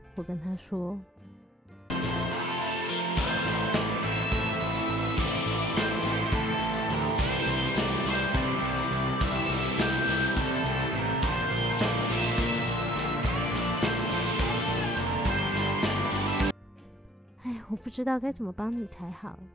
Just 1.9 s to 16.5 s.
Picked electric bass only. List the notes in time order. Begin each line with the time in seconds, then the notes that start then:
2.03 A#1
3.17 A1
3.45 A1
3.74 A1
4.04 A1
4.31 A2
4.61 A1
4.89 A1
5.17 A1
5.46 A1
5.74 A1
6.03 A1
6.32 A2
6.60 A1
6.89 D2
7.19 C2
7.46 C2
7.75 C2
8.05 C2
8.34 C3
8.61 C2
8.91 C2
9.21 C2
9.49 C2
9.78 C2
10.07 C2
10.36 C3
10.64 C2
10.93 A1
11.23 A#1
11.51 A#1
11.81 A#1
12.10 A#1
12.38 A#2
12.66 A#1
12.95 A#1
13.24 A#1
13.52 A#1
13.82 A#1
14.11 A#1
14.39 A#2
14.68 A#1
14.96 F1
15.25 G1
15.53 G1
15.83 G1
16.12 G1
16.40 G2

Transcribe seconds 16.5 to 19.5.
：“哎，我不知道该怎么帮你才好，